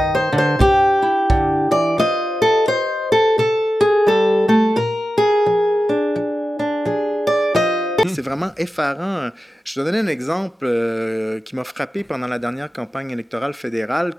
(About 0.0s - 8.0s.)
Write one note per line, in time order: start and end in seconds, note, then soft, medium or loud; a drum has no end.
0.00 0.32 D#3 medium
0.00 0.15 D#5 medium
0.15 0.37 C5 medium
0.32 0.59 D3 medium
0.38 0.61 C5 loud
0.59 1.24 C3 medium
0.59 1.71 G4 loud
0.59 kick medium
1.02 1.96 E4 soft
1.30 1.71 D3 medium
1.30 kick medium
1.71 1.99 E3 medium
1.71 1.99 D5 loud
1.98 2.62 F3 medium
1.98 2.68 F4 medium
1.98 2.41 C5 soft
1.98 3.11 D#5 loud
2.42 2.68 A4 loud
2.68 3.32 F4 medium
2.68 3.10 C5 loud
3.12 3.38 A4 medium
3.38 4.02 C3 medium
3.38 4.07 A4 medium
3.81 4.08 G#4 medium
4.07 4.48 G3 medium
4.07 4.48 A4 medium
4.48 4.76 A3 medium
4.48 4.76 A4 medium
4.76 5.40 A#2 medium
4.76 5.88 A#4 medium
5.18 6.85 G#4 medium
5.46 6.10 F3 medium
5.89 6.58 D4 medium
6.16 6.80 F3 medium
6.59 7.52 D4 soft
6.85 7.50 F3 medium
6.85 7.52 G#4 soft
7.27 7.55 D5 loud
7.55 8.03 F3 medium
7.55 8.03 F4 medium
7.55 7.98 C5 medium
7.55 8.03 D#5 loud
7.98 8.03 A4 loud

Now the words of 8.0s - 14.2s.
Mm-hmm. C'est vraiment effarant. Je te donner un exemple euh, qui m'a frappé pendant la dernière campagne électorale fédérale.